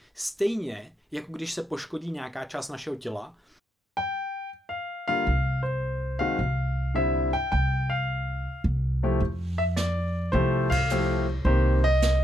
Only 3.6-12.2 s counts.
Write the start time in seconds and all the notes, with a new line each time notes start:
3.97 G5
4.69 F5
5.08 D3 G3 A#3 F4 F5
5.27 C2
5.63 C5
6.19 D#3 G#3 C4 F#4 F5
6.39 C2
6.94 D3 G3 C4 E4 E5
7.33 G5
7.52 C2 G5
7.90 F5
8.64 C2
9.03 F3 A3 E4 G4
9.20 F2, brush sweep
9.58 E5
9.76 D5, snare, hi-hat pedal
10.32 C2 F3 A3 E4 G4 C5, brush sweep
10.70 F5, kick, ride
10.90 F3 A3 E4 G4, hi-hat pedal
11.45 C2 D#3 A#3 C4 G4 C5, brush sweep
11.84 D#5
12.02 snare, hi-hat pedal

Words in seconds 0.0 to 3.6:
Stejně, jako když se poškodí nějaká část našeho těla,